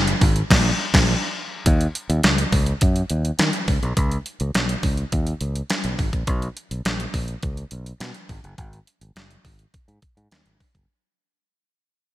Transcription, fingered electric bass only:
0.00 0.12 F#1 medium
0.21 0.41 G#1 loud
0.51 0.70 A#1 loud
0.94 1.14 A#1 loud
1.66 1.86 D#2 loud
2.10 2.19 D#2 loud
2.24 2.44 C#2 medium
2.52 2.72 C#2 loud
2.82 3.01 F#2 loud
3.10 3.30 D#2 medium
3.39 3.49 D#3 loud
3.68 3.78 C#2 medium
3.83 3.92 B1 medium
3.97 4.16 C#2 loud
4.41 4.50 C#2 loud
4.55 4.74 B1 medium
4.83 5.03 C#2 loud
5.13 5.32 D#2 loud
5.41 5.61 C#2 medium
5.85 5.94 B1 loud
5.99 6.09 G#1 loud
6.13 6.23 A#1 medium
6.27 6.47 B1 loud
6.71 6.81 B1 medium
6.85 7.05 A#1 medium
7.14 7.34 A#1 loud
7.43 7.63 C#2 loud
7.72 7.91 B1 medium
8.00 8.10 B2 loud
8.29 8.39 G#1 loud
8.44 8.54 F#1 medium
8.58 8.78 G#1 loud
9.01 9.11 G#1 loud
9.16 9.35 F#1 medium
9.45 9.64 G#1 loud
9.88 9.98 G#2 medium
10.17 10.27 G#2 loud
10.32 10.41 D#2 medium
10.46 10.56 G#1 medium
10.75 10.85 F#1 loud

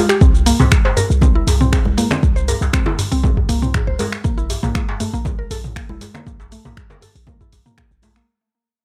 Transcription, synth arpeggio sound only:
0.09 0.21 G4 medium
0.21 0.33 C4 medium
0.46 0.58 A#3 loud
0.60 0.71 C4 medium
0.85 0.91 C5 medium
0.97 1.04 A#4 medium
1.22 1.34 C4 medium
1.35 1.46 E4 medium
1.61 1.72 C4 medium
1.73 1.85 C4 medium
1.98 2.10 A#3 loud
2.11 2.22 C4 medium
2.36 2.43 C5 medium
2.48 2.55 A#4 medium
2.73 2.85 C4 medium
2.86 2.97 E4 medium
3.12 3.22 C4 medium
3.23 3.36 C4 medium
3.49 3.61 A#3 loud
3.62 3.74 C4 medium
3.87 3.94 C5 medium
3.99 4.07 A#4 medium
4.24 4.36 A#3 medium
4.38 4.49 E4 medium
4.63 4.74 A#3 medium
4.75 4.87 A#3 medium
5.00 5.12 A3 loud
5.14 5.25 A#3 medium
5.39 5.45 A#4 medium
5.51 5.58 A4 medium
5.76 5.88 A#3 medium
5.89 6.00 E4 medium
6.15 6.25 A#3 medium
6.27 6.39 A#3 medium
6.52 6.64 A3 loud
6.65 6.76 A#3 medium
6.91 6.97 A#4 medium
7.02 7.09 A4 medium
7.28 7.39 A#3 medium
7.41 7.52 E4 medium
7.66 7.77 A#3 medium
7.78 7.90 A#3 medium
8.03 8.15 A3 loud
8.16 8.28 A#3 medium

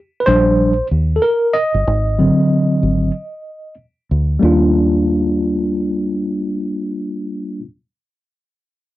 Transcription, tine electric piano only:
0.20 0.27 B4 medium
0.26 0.72 F3 medium
0.26 0.72 G3 soft
0.26 0.73 D4 medium
0.26 0.87 C5 loud
1.16 1.23 A4 medium
1.22 1.56 A#4 medium
1.54 3.74 D#5 loud
2.19 3.11 D3 medium
2.19 3.11 F#3 soft
2.19 3.11 C4 medium
4.39 7.58 G3 medium
4.39 7.60 A#3 medium
4.39 7.62 D4 medium
4.45 7.64 F4 medium

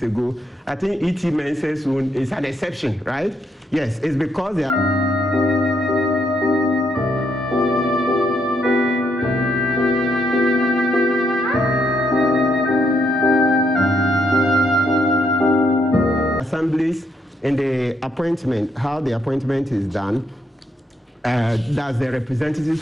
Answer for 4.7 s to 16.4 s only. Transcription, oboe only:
4.73 6.94 D#5 medium
6.95 8.60 D5 medium
8.63 8.99 B4 medium
9.18 11.54 G4 medium
11.52 12.64 D#5 medium
12.65 13.77 G5 medium
13.76 15.68 F5 loud
15.93 16.40 D#5 medium

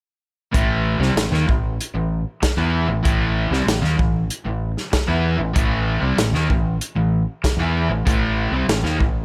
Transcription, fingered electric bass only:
0.54 0.98 A1 medium
0.99 1.14 C2 medium
1.15 1.30 A1 medium
1.31 1.46 D#2 medium
1.48 1.77 A1 medium
1.94 2.23 A1 medium
2.42 muted fingered electric bass stroke soft
2.57 2.86 E2 medium
2.88 3.03 A1 medium
3.05 3.49 A1 medium
3.51 3.66 C2 medium
3.66 3.81 A1 medium
3.82 3.97 D#2 medium
3.99 4.28 A1 medium
4.45 4.75 A1 medium
4.93 muted fingered electric bass stroke soft
5.08 5.37 E2 medium
5.39 5.54 A1 medium
5.56 5.99 A1 medium
6.02 6.16 C2 medium
6.17 6.32 A1 medium
6.32 6.48 D#2 medium
6.50 6.79 A1 medium
6.96 7.25 A1 medium
7.44 muted fingered electric bass stroke soft
7.57 7.87 E2 medium
7.89 8.04 A1 medium
8.07 8.50 A1 medium
8.51 8.67 C2 loud
8.67 8.82 A1 medium
8.83 8.98 D#2 loud
9.00 9.25 A1 medium

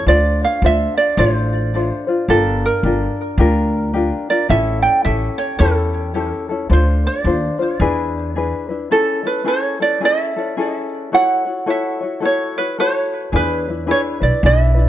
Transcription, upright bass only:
0.07 0.43 D2 medium
0.62 0.84 D2 medium
1.17 1.89 A1 loud
2.28 2.64 G1 medium
2.83 3.06 G1 medium
3.38 4.10 D2 loud
4.50 4.85 A1 medium
5.05 5.27 A1 medium
5.60 6.31 E2 loud
6.70 7.06 D2 medium
7.24 7.47 D#2 loud
7.80 8.52 E2 loud
13.33 13.91 E2 medium
14.22 14.29 B1 medium
14.43 14.88 B1 loud

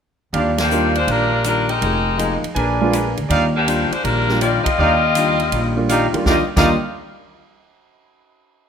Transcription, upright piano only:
0.71 0.93 G3 soft
0.71 0.93 A#3 soft
0.71 0.93 D4 soft
0.71 0.93 F4 medium
2.81 2.92 G#3 medium
2.81 2.92 B3 medium
2.81 2.92 D4 medium
2.81 2.92 F4 medium
4.29 4.40 G3 medium
4.29 4.40 A#3 medium
4.29 4.40 D4 medium
4.29 4.41 F4 medium
5.76 5.88 G3 medium
5.76 5.88 A#3 medium
5.76 5.88 D4 medium
5.76 5.88 F4 medium
6.13 6.25 D#2 medium
6.13 6.23 G3 medium
6.13 6.24 A#3 medium
6.13 6.24 D4 medium
6.13 6.25 F4 medium
6.25 6.40 G3 medium
6.25 6.41 A#3 medium
6.25 6.41 D4 medium
6.25 6.41 F4 medium
6.57 6.73 G3 medium
6.57 6.73 A#3 medium
6.57 6.73 D4 medium
6.57 6.73 F4 medium

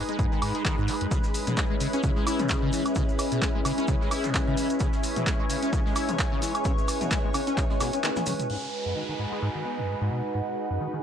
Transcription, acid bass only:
0.09 0.17 G#3 loud
0.19 0.26 G#2 loud
0.32 0.40 D#3 medium
0.42 0.53 G#2 medium
0.55 0.63 G#3 medium
0.65 0.76 D#3 loud
0.78 0.90 G#2 loud
0.88 0.95 G#3 loud
1.01 1.07 F#2 medium
1.11 1.18 C#3 medium
1.47 1.56 B2 medium
1.57 1.64 G#3 medium
1.70 1.76 G#3 medium
1.80 1.88 C#3 medium
1.93 2.02 C#4 loud
2.03 2.11 C#3 loud
2.16 2.25 G#3 medium
2.27 2.41 E4 medium
2.39 2.51 B2 medium
2.50 2.57 C#3 medium
2.62 2.71 C#3 loud
2.73 2.83 E3 medium
2.96 3.03 C#3 medium
3.32 3.40 B2 medium
3.42 3.49 G#3 medium
3.55 3.60 G#3 medium
3.65 3.72 C#3 medium
3.78 3.86 C#4 loud
3.88 3.95 C#3 loud
4.01 4.09 G#3 medium
4.11 4.26 E4 medium
4.24 4.36 B2 medium
4.34 4.41 C#3 medium
4.47 4.56 C#3 loud
4.57 4.68 E3 medium
4.80 4.88 C#3 medium
5.16 5.25 B2 medium
5.27 5.34 G#3 medium
5.40 5.45 G#3 medium
5.50 5.57 C#3 medium
5.63 5.71 C#4 loud
5.73 5.80 C#3 loud
5.86 5.94 G#3 medium
5.96 6.10 E4 medium
6.09 6.20 B2 medium
6.19 6.26 C#3 medium
6.32 6.40 C#3 loud
6.42 6.53 E3 medium
6.65 6.72 C#3 medium
7.01 7.09 B2 medium
7.11 7.18 G#3 medium
7.24 7.30 G#3 medium
7.34 7.41 C#3 medium
7.47 7.56 C#4 loud
7.57 7.64 C#3 loud
7.70 7.79 G#3 medium
7.80 7.91 B2 loud
7.93 7.99 C#4 medium
8.04 8.11 D#3 loud
8.16 8.20 C#3 medium
8.27 8.34 C#3 loud
8.50 8.57 G#2 medium
8.86 8.94 F#2 medium
8.96 9.03 D#3 medium
9.09 9.14 D#3 medium
9.19 9.26 G#2 medium
9.32 9.40 G#3 loud
9.42 9.49 G#2 loud
9.55 9.63 D#3 medium
9.65 9.80 B3 medium
9.78 9.90 F#2 medium
9.88 9.95 G#2 medium
10.01 10.09 G#2 loud
10.11 10.22 B2 medium
10.34 10.41 G#2 medium
10.70 10.79 F#2 medium
10.81 10.88 D#3 medium
10.93 10.99 D#3 medium

